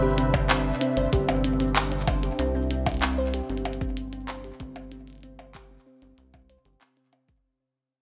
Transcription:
Already playing: analog synth bass G1, analog synth pad C3 C4 D4 B4 E5
0.02 synth pluck G4
0.18 synth pluck C4, closed hi-hat
0.34 synth pluck C4, kick, closed hi-hat, percussion blips
0.50 synth pluck C4, clap, closed hi-hat
0.81 synth pluck C4, closed hi-hat
0.97 analog synth bass G1, synth pluck C5, closed hi-hat
1.13 analog synth bass G1, synth pluck G4, kick, closed hi-hat
1.29 synth pluck C4, closed hi-hat, percussion blips
1.44 synth pluck C4, closed hi-hat
1.60 synth pluck C4, closed hi-hat
1.76 clap, closed hi-hat
1.92 synth pluck C4, closed hi-hat
2.08 synth pluck C5, kick, closed hi-hat, percussion blips
2.23 synth pluck G4, closed hi-hat
2.39 analog synth bass C2, synth pluck C4, closed hi-hat
2.55 synth pluck C4
2.71 synth pluck C4, analog synth pad C5, closed hi-hat
2.86 kick, closed hi-hat, percussion blips
2.89 closed hi-hat
2.92 closed hi-hat
2.94 closed hi-hat
2.97 closed hi-hat
3.00 clap, closed hi-hat
3.02 synth pluck C4, closed hi-hat
3.18 synth pluck C5
3.34 synth pluck G4, closed hi-hat
3.50 analog synth bass G1, synth pluck C4, closed hi-hat
3.57 closed hi-hat
3.65 synth pluck C4, closed hi-hat, percussion blips
3.73 closed hi-hat
3.81 synth pluck C4, kick, closed hi-hat
3.97 closed hi-hat
4.13 synth pluck C4, closed hi-hat
4.29 synth pluck C5, clap, closed hi-hat
4.44 synth pluck G4, closed hi-hat
4.60 analog synth bass G1, synth pluck C4, kick, closed hi-hat
4.76 synth pluck C4, closed hi-hat, percussion blips
4.92 synth pluck C4, closed hi-hat
5.07 closed hi-hat
5.10 closed hi-hat
5.13 closed hi-hat
5.15 closed hi-hat
5.18 closed hi-hat
5.21 closed hi-hat
5.23 synth pluck C4, closed hi-hat
5.39 synth pluck C5, closed hi-hat, percussion blips
5.55 synth pluck G4, kick, clap, closed hi-hat
5.71 synth pluck C4
5.86 synth pluck C4
6.02 analog synth bass G1, synth pluck C4, closed hi-hat
6.18 analog synth bass C2, closed hi-hat
6.34 synth pluck C4, kick, closed hi-hat, percussion blips
6.50 synth pluck C5, closed hi-hat
6.65 analog synth bass G1, synth pluck G4, closed hi-hat
6.81 synth pluck C4, clap, closed hi-hat
6.97 synth pluck C4, closed hi-hat
7.13 synth pluck C4, closed hi-hat, percussion blips
7.29 kick, closed hi-hat

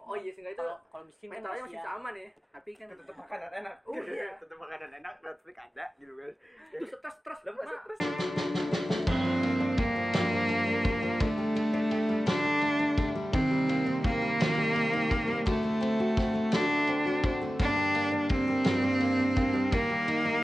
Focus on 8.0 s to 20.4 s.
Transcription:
Already playing: nylon-string guitar D4, cello D4
8.01 nylon-string guitar D3, snare
8.19 nylon-string guitar F#3, snare
8.36 nylon-string guitar D4, snare
8.54 nylon-string guitar A3, snare
8.72 nylon-string guitar D4, snare
8.89 nylon-string guitar A3, snare
9.07 nylon-string guitar G2 D4, steel-string acoustic guitar F3, cello C4, kick, crash
9.25 nylon-string guitar F3, steel-string acoustic guitar A#3
9.43 nylon-string guitar A#3, steel-string acoustic guitar D4, ride
9.60 steel-string acoustic guitar A#3, nylon-string guitar D4
9.77 nylon-string guitar A#3, cello A#3, steel-string acoustic guitar G4, kick, ride
9.96 nylon-string guitar F3, steel-string acoustic guitar A#3
10.13 nylon-string guitar G2 D4, steel-string acoustic guitar F3, snare, ride
10.32 nylon-string guitar F3, steel-string acoustic guitar A#3
10.49 nylon-string guitar A#3, steel-string acoustic guitar D4, ride
10.67 steel-string acoustic guitar A#3, nylon-string guitar D4
10.85 nylon-string guitar A#3, steel-string acoustic guitar G4, kick, ride
11.02 nylon-string guitar F3, steel-string acoustic guitar A#3
11.20 nylon-string guitar D3 D4, steel-string acoustic guitar A3, cello A3, kick, ride
11.37 nylon-string guitar G3, steel-string acoustic guitar A3
11.55 nylon-string guitar A3, steel-string acoustic guitar D4, ride
11.73 steel-string acoustic guitar A3, nylon-string guitar D4
11.90 nylon-string guitar A3, steel-string acoustic guitar G4, ride
12.09 nylon-string guitar G3, steel-string acoustic guitar A3
12.26 nylon-string guitar D3 D4, steel-string acoustic guitar A3, cello D4, snare, ride
12.44 nylon-string guitar G3, steel-string acoustic guitar A3
12.61 nylon-string guitar A3, steel-string acoustic guitar D4, ride
12.79 steel-string acoustic guitar A3, nylon-string guitar D4
12.98 nylon-string guitar A3, steel-string acoustic guitar G4, kick, ride
13.15 nylon-string guitar G3, steel-string acoustic guitar A3
13.33 nylon-string guitar C3 D#4, steel-string acoustic guitar D#3, cello C4, kick, ride
13.51 nylon-string guitar G3, steel-string acoustic guitar A#3
13.69 nylon-string guitar A#3, steel-string acoustic guitar C4, ride
13.86 steel-string acoustic guitar A#3, nylon-string guitar D#4
14.04 cello A#3, nylon-string guitar A#3, steel-string acoustic guitar G4, kick, ride
14.22 nylon-string guitar G3, steel-string acoustic guitar A#3
14.40 nylon-string guitar C3 D#4, steel-string acoustic guitar D#3, snare, ride
14.57 nylon-string guitar G3, steel-string acoustic guitar A#3
14.75 nylon-string guitar A#3, steel-string acoustic guitar C4, ride
14.93 steel-string acoustic guitar A#3, nylon-string guitar D#4
15.10 nylon-string guitar A#3, steel-string acoustic guitar G4, kick, ride
15.28 nylon-string guitar G3, steel-string acoustic guitar A#3
15.46 nylon-string guitar D3 F#4, steel-string acoustic guitar A3, cello A3, kick, ride
15.63 nylon-string guitar A3, steel-string acoustic guitar A3
15.81 nylon-string guitar C4, steel-string acoustic guitar C4, ride
15.99 steel-string acoustic guitar A3, nylon-string guitar F#4
16.17 nylon-string guitar C4, steel-string acoustic guitar F#4, kick, snare, ride
16.34 nylon-string guitar A3, steel-string acoustic guitar A3
16.52 nylon-string guitar D3 F#4, steel-string acoustic guitar A3, cello D4, snare, ride
16.69 nylon-string guitar A3, steel-string acoustic guitar A3
16.87 nylon-string guitar C4, steel-string acoustic guitar C4, ride
17.05 steel-string acoustic guitar A3, nylon-string guitar F#4
17.23 nylon-string guitar C4, steel-string acoustic guitar F#4, kick, ride
17.41 nylon-string guitar A3, steel-string acoustic guitar A3
17.59 nylon-string guitar G2 D4, steel-string acoustic guitar A#3, cello D4, kick, ride
17.77 nylon-string guitar G3, steel-string acoustic guitar A#3
17.95 nylon-string guitar A#3, steel-string acoustic guitar D4, ride
18.12 steel-string acoustic guitar A#3, nylon-string guitar D4
18.29 nylon-string guitar A#3, cello C4, steel-string acoustic guitar G4, kick, ride
18.48 nylon-string guitar G3, steel-string acoustic guitar A#3
18.64 nylon-string guitar G2 D4, steel-string acoustic guitar A#3, snare, ride
18.83 nylon-string guitar G3, steel-string acoustic guitar A#3
19.00 nylon-string guitar A#3, steel-string acoustic guitar D4, ride
19.19 steel-string acoustic guitar A#3, nylon-string guitar D4
19.36 nylon-string guitar A#3, steel-string acoustic guitar G4, kick, ride
19.53 nylon-string guitar G3, steel-string acoustic guitar A#3
19.72 nylon-string guitar D#3 D#4, cello A#3, steel-string acoustic guitar A#3, kick, ride
19.90 nylon-string guitar G3, steel-string acoustic guitar A#3
20.08 nylon-string guitar A#3, steel-string acoustic guitar D#4, ride
20.25 steel-string acoustic guitar A#3, nylon-string guitar D#4

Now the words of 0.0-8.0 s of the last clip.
oh iya seenggaknya itu Kalau miskin kan mentalnya masih sama nih tapi kan tetap makanan enak Oh, iya. tetap makanan enak Netflix ada gitu kan itu stres stres stres?